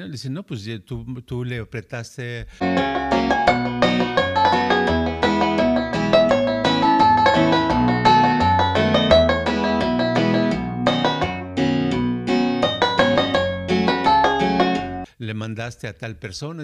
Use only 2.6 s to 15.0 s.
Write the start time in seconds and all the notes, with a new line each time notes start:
Already playing: F#2 F#3 A#3 C#4 F#4
2.60 F#4
2.77 C#2 C#3 C#4
2.95 F#4
3.11 F#3 A#3 C#4 F#4
3.30 C#4 F#4 G#5
3.47 B1 B2 F#5
3.65 B3
3.82 F#3 B3 D#4 F#4 D#5
4.00 B3 D#4 F#4
4.17 F#1 F#2 C#5
4.36 A4
4.45 B4
4.52 F#3 B3 D#4 F#4
4.70 G#4
4.87 E2 E4
5.06 B3
5.22 E3 G#3 B3 E4 B4
5.41 B3
5.58 C#2 B2 E4
5.76 E4
5.93 B1 E3 G#3 B3 E4
6.13 E5
6.29 A1 A2 C#5
6.47 E4
6.64 E3 B3 C#4 E4 B4
6.82 C#4 E4 A4
6.99 G#1 E2 A4
7.17 A4
7.26 C#5
7.34 A1 E3 A3 B3 C#4 E4
7.52 C#4 E4 B4
7.70 B1 B2 A3
7.88 F#4
8.05 D#3 A3 B3 F#4 A4
8.23 F#4
8.40 F#2 A4
8.59 B4
8.75 D#3 A3 B3 F#4
8.94 D#5
9.10 E2 E5
9.29 C#5
9.46 E3 G#3 B3 E4 B4
9.64 E4
9.80 B1 B2 E4
9.99 E4
10.15 E3 G#3 B3 E4
10.34 E4
10.51 B1 B2
10.86 B2 D#3 C#4 F#4 D#5
11.04 B4
11.21 F#2 F#4
11.57 B2 D#3 C#4 F#4
11.91 B1 B2
12.27 B2 D#3 C#4 F#4
12.62 A1 F#2 D#5
12.82 B4
12.97 G#1 B2 D#3 C#4 F#4 C#5
13.15 C#4 F#4 D#5
13.34 F#1 F#2 C#5
13.68 F#3 A3 C#4 F#4
13.87 C#4 F#4 B4
14.04 C#2 C#3 A4
14.24 G#4
14.39 F#3 A3 C#4 F#4
14.60 F#4
14.75 F#1 F#2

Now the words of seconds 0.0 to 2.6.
Le dicen, no, pues tú, tú le apretaste,